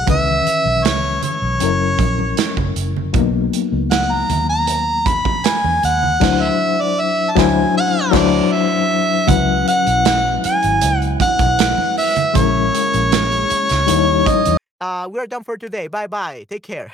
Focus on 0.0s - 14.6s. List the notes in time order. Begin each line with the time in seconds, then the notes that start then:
0.06 C#2 D#3 E3 C#4 B4 E5, kick, closed hi-hat, muted conga, low conga
0.47 muted fingered electric bass stroke, closed hi-hat
0.65 B1
0.84 C#2 C#5, snare, closed hi-hat, muted conga
1.22 C#5, closed hi-hat, low conga
1.42 B1
1.60 F#1 F#3 C#4 E4 A#4, closed hi-hat, muted conga
1.99 A#1, kick, closed hi-hat, muted conga, high conga
2.19 high conga
2.37 snare, closed hi-hat
2.57 F#1, kick, high conga
2.76 F#1, closed hi-hat
2.97 low conga
3.13 B1 F#3 A#3 B3 D#4, kick, closed hi-hat, low conga
3.53 closed hi-hat
3.72 C#2
3.91 F#5, snare, closed hi-hat
4.12 A#5
4.30 D#2, closed hi-hat, muted conga, low conga
4.50 A#5
4.67 closed hi-hat, muted conga
5.06 B5, kick, closed hi-hat, muted conga, high conga
5.25 kick, high conga
5.44 G#5, snare, closed hi-hat, muted conga
5.64 E2, high conga
5.83 D#2 F#5, closed hi-hat, muted conga
6.02 low conga
6.20 D2 F#3 D4 E4 C5, kick, snare, crash
6.42 E5
6.81 D5
7.00 E5
7.31 A5
7.35 D2 F#3 D4 E4 C5, kick, snare
7.40 G#5
7.77 F#5
8.01 E5
8.11 D2 F#3 D4 E4 C5 D5, kick, snare, crash
8.53 E5
9.27 C#2 E3 F#3 B3 C#4 E4 B4 F#5, kick, closed hi-hat, muted conga, low conga
9.68 F#5, closed hi-hat
9.87 B1, closed hi-hat
10.05 snare, closed hi-hat
10.44 G#5, muted fingered electric bass stroke, closed hi-hat, muted conga
10.63 G#1, closed hi-hat
10.81 C#2, closed hi-hat, muted conga
11.02 closed hi-hat
11.20 F#5, kick, closed hi-hat, muted conga, high conga
11.39 B1, kick, closed hi-hat, high conga
11.58 snare, closed hi-hat, muted conga
11.78 high conga
11.97 E5, open hi-hat, muted conga
12.16 closed hi-hat, low conga
12.33 A#1 C#3 G#3 A#3 C#4 E4 A#4 C#5, kick, closed hi-hat, low conga
12.75 closed hi-hat, muted conga
12.94 A#1, closed hi-hat
13.11 snare, closed hi-hat, muted conga
13.32 closed hi-hat
13.50 muted fingered electric bass stroke, closed hi-hat, muted conga
13.69 C#2, snare, closed hi-hat
13.87 D#2 D#3 G3 C#4 D#4 E4 C#5, closed hi-hat, muted conga
14.26 D#5, kick, closed hi-hat, muted conga, high conga
14.45 E2, closed hi-hat, high conga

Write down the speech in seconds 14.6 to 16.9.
Uh, we're done for today. Bye bye. Take care.